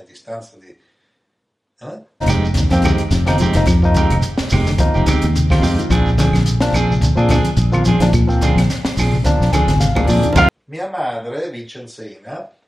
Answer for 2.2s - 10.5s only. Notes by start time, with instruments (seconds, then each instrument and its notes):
2.26 fingered electric bass F1, clean electric guitar G#3 C4 D#4 G4, snare, closed hi-hat, low conga, claves, shekere
2.43 muted clean electric guitar stroke, shekere
2.54 tine electric piano A#3 D#4, kick, snare, closed hi-hat, high conga, low conga, shekere
2.69 fingered electric bass F2, tine electric piano F3 A#3 C4, clean electric guitar C4 D#4 G4, snare, shekere
2.82 clean electric guitar D#3 G#3 C4 D#4 G4, kick, closed hi-hat, high conga, claves, shekere
2.98 closed hi-hat, shekere
3.11 fingered electric bass F1, clean electric guitar C3, snare, closed hi-hat, shekere
3.26 tine electric piano F3 A#3 D#4, clean electric guitar C4 D#4 G4, snare, high conga, claves, shekere
3.38 clean electric guitar F3 G#3 C4 D#4, closed hi-hat, low conga, shekere
3.42 clean electric guitar G4
3.53 fingered electric bass F1, clean electric guitar D#3, tine electric piano F3 A#3 D#4, snare, closed hi-hat, shekere
3.66 fingered electric bass F2, clean electric guitar F3, kick, snare, closed hi-hat, claves, shekere
3.82 tine electric piano F3 A#3 D#4, kick, shekere
3.94 clean electric guitar D#3 G#3 C4 D#4 G4, kick, closed hi-hat, high conga, shekere
4.10 fingered electric bass F1, closed hi-hat, claves, shekere
4.22 closed hi-hat, shekere
4.38 muted fingered electric bass stroke, snare, shekere
4.49 fingered electric bass F1, clean electric guitar G#3 C4 D#4 G4, open hi-hat, low conga, claves, shekere
4.66 clean electric guitar D3, snare, shekere
4.78 tine electric piano F3 A#3 D#4, kick, closed hi-hat, high conga, low conga, shekere
4.94 fingered electric bass F1, clean electric guitar C4 D#4 G4, shekere
5.06 clean electric guitar D#3 G#3 C4 D#4 G4, kick, closed hi-hat, high conga, claves, shekere
5.22 fingered electric bass D#2, closed hi-hat, shekere
5.36 clean electric guitar C3, closed hi-hat, shekere
5.50 tine electric piano F3 A#3 F4, clean electric guitar C4 D#4 G4, kick, snare, high conga, claves, shekere
5.62 fingered electric bass F2, clean electric guitar F3 G#3 C4 D#4 G4, open hi-hat, low conga, shekere
5.78 clean electric guitar D#3, closed hi-hat, shekere
5.90 fingered electric bass A#1, clean electric guitar F3 C4 D4 G#4, kick, closed hi-hat, claves, shekere
6.06 kick, shekere
6.18 clean electric guitar D3 F3 C4 D4 G#4, kick, snare, closed hi-hat, high conga, shekere
6.33 fingered electric bass A#1, snare, high conga, claves, shekere
6.46 closed hi-hat, shekere
6.61 tine electric piano F3 A#3 D4, snare, shekere
6.73 fingered electric bass A#1, clean electric guitar F3 C4 D4 G#4, closed hi-hat, low conga, claves, shekere
6.91 clean electric guitar C3, shekere
7.01 tine electric piano A#3 D4, kick, closed hi-hat, high conga, shekere
7.15 fingered electric bass A#2, tine electric piano F3 A#3 D4, clean electric guitar C4 D4 G#4, shekere
7.29 clean electric guitar D3 F3 C4 D4 G#4, kick, snare, closed hi-hat, high conga, low conga, claves, shekere
7.45 closed hi-hat, shekere
7.57 fingered electric bass A#1, closed hi-hat, shekere
7.72 tine electric piano F3 A#3 F4, high conga, claves, shekere
7.85 clean electric guitar F3 C4 D4 G#4, closed hi-hat, low conga, shekere
8.00 fingered electric bass A#1, clean electric guitar D#3, tine electric piano F3 A#3 D4, snare, closed hi-hat, shekere
8.13 fingered electric bass A#2, clean electric guitar F3, kick, closed hi-hat, claves, shekere
8.27 tine electric piano F3 A#3 C4, kick, shekere
8.41 clean electric guitar D3 F3 C4 D4 G#4, kick, closed hi-hat, high conga, shekere
8.56 fingered electric bass A#1, snare, closed hi-hat, high conga, claves, shekere
8.70 snare, closed hi-hat, shekere
8.85 muted fingered electric bass stroke, snare, shekere
8.97 fingered electric bass A#1, clean electric guitar F3 C4 D4 G#4, open hi-hat, low conga, claves, shekere
9.12 clean electric guitar C3, shekere
9.24 tine electric piano F3 A#3 D4, kick, snare, closed hi-hat, high conga, low conga, shekere
9.40 fingered electric bass A#1, snare, shekere
9.53 clean electric guitar D3 F3 C4 D4 G#4, tine electric piano G#5, kick, closed hi-hat, high conga, claves, shekere
9.67 fingered electric bass G#1, snare, closed hi-hat, high conga, shekere
9.78 clean electric guitar C3, tine electric piano F5, snare, closed hi-hat, high conga, shekere
9.95 tine electric piano F3 A#3 D4, clean electric guitar C4 D4 G#4, kick, low conga, claves, shekere
10.05 fingered electric bass A#2, clean electric guitar F3, tine electric piano D5, open hi-hat, low conga
10.09 clean electric guitar F3 C4 D4 G#4, shekere
10.15 low conga
10.23 clean electric guitar D#3, closed hi-hat, low conga, shekere
10.33 fingered electric bass F2, clean electric guitar D3 G#3 C4, tine electric piano F3 A#3 D#4, trumpet F4, kick, snare, ride bell, low conga, shekere
10.37 clean electric guitar D#4 G4, harp F5, claves